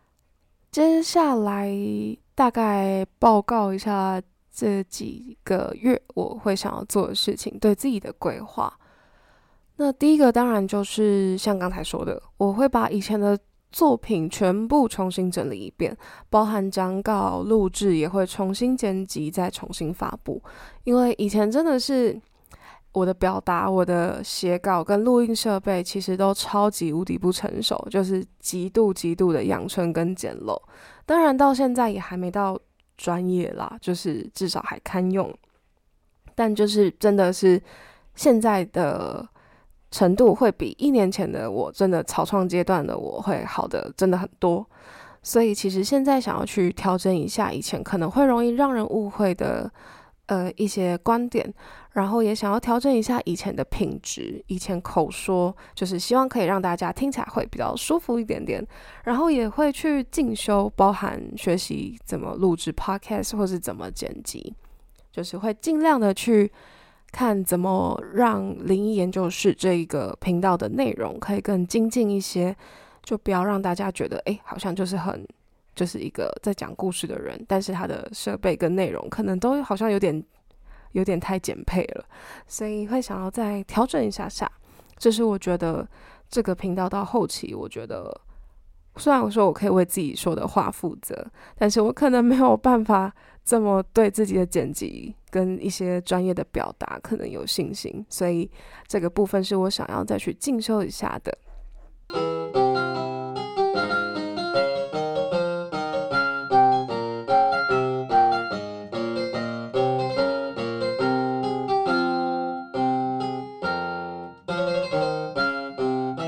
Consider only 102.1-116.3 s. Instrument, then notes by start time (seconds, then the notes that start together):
harpsichord
102.13 E3 G#4
102.54 C3 G4
102.75 F4
102.95 E4
103.36 G#4
103.57 G4
103.74 G#2 F4
103.82 D#4
103.89 F4
104.15 D#4
104.37 F4
104.54 C#3 F5
104.75 C#5
104.93 D#3 D#5
105.15 C#5
105.32 F3 C5
105.72 D#3 D#5
105.93 C#5
106.11 C#3 F5
106.50 C3 G5
106.72 G#5
106.89 A#2 A#5
107.28 C#3 G5
107.52 F5
107.69 C3 E5
108.10 A#2 G5
108.32 F5
108.51 G#2 D#5
108.93 A#2 C#5
109.16 C5
109.33 A#2 D#5
109.74 C3 C#5
109.99 C5
110.10 C5
110.17 C#3 A#4
110.57 A#2 C#5
110.81 C5
110.99 C3 A#4
111.43 G#4
111.68 G4
111.86 F3 C4 F4
112.74 C3
113.20 G#4
113.62 F2 A#4
114.48 F3 C5
114.58 C#5
114.67 C5
114.74 C#5
114.82 C5
114.91 D#3 C#5
115.01 C5
115.36 C#3 F5
115.78 C3
116.18 E3 E5